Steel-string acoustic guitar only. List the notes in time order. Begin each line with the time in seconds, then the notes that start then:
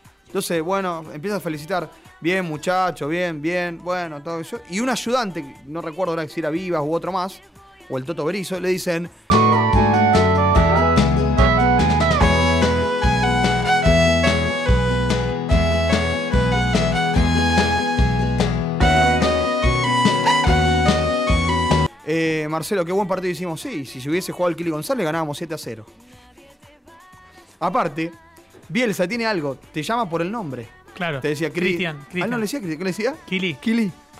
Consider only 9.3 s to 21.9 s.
9.31 D3 A3 D4 F#4
9.52 A3 D4 F#4
9.74 D3 A3 D4 F#4
9.93 A3 D4 F#4
10.13 D3 A3 D4 F#4
10.55 E2 B2 E3 G#3 B3 G#4
10.76 E3 G#3 B3 G#4
10.96 E2 B2 E3 G#3 B3 G#4
11.16 G#3 B3 G#4
11.21 E3
11.38 E3 G#3 B3 G#4
11.59 E3 G#3 B3 G#4
11.80 B2 G#3 B3 G#4
12.21 E2 B2 E3 G#3 B3 G#4
12.40 E3 G#3 B3 G#4
12.61 E2 B2 E3 G#3 B3 G#4
12.82 E3 G#3 B3 G#4
13.02 E3 G#3 B3 G#4
13.23 E3 G#3 B3 G#4
13.43 E2 B2 E3 G#3 B3 G#4
13.84 E2 B2 E3 G#3 B3 G#4
14.05 E3 G#3 B3 G#4
14.25 E2 B2 E3 G#3 B3 G#4
14.45 E3 G#3 B3 G#4
14.66 E3 G#3 B3 G#4
14.88 E3 G#3 B3 G#4
15.09 E2 B2 E3 G#3 B3 G#4
15.50 E2 B2 E3 G#3 B3 G#4
15.70 E3 G#3 B3 G#4
15.92 E2 B2 E3 G#3 B3 G#4
16.12 E3 G#3 B3 G#4
16.32 E3 G#3 B3 G#4
16.54 E3 G#3 B3 G#4
16.75 E2 B2 E3 G#3 B3 G#4
17.15 E2 B2 E3 G#3 B3 G#4
17.35 E3 G#3 B3 G#4
17.56 E2 B2 E3 G#3 B3 G#4
17.77 E3 G#3 B3 G#4
17.97 E3 G#3 B3 G#4
18.19 E3 G#3 B3 G#4
18.38 E2 B2 E3 G#3 B3 G#4
18.81 D#3 B3 C#4 F#4
19.01 B3 C#4 F#4
19.22 D#3 B3 C#4 F#4
19.42 C#4 F#4
19.46 B3
19.63 D#3 B3 C#4 F#4
19.84 B3 C#4 F#4
20.05 D#3 B3 C#4 F#4
20.45 D#3 B3 C#4 F#4
20.65 B3 C#4 F#4
20.86 D#3 B3 C#4 F#4
21.06 B3 C#4 F#4
21.27 D#3 B3 C#4 F#4
21.48 C#4 F#4
21.52 B3
21.69 D#3 B3 C#4 F#4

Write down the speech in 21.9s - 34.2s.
eh, Marcelo, qué buen partido hicimos. Sí, si se hubiese jugado el Kili González ganábamos 7 a 0. Aparte, Bielsa tiene algo, te llama por el nombre. Claro. Te decía. Cristian. Ah, Cristian. no le decía, ¿qué le decía? Kili. Kili.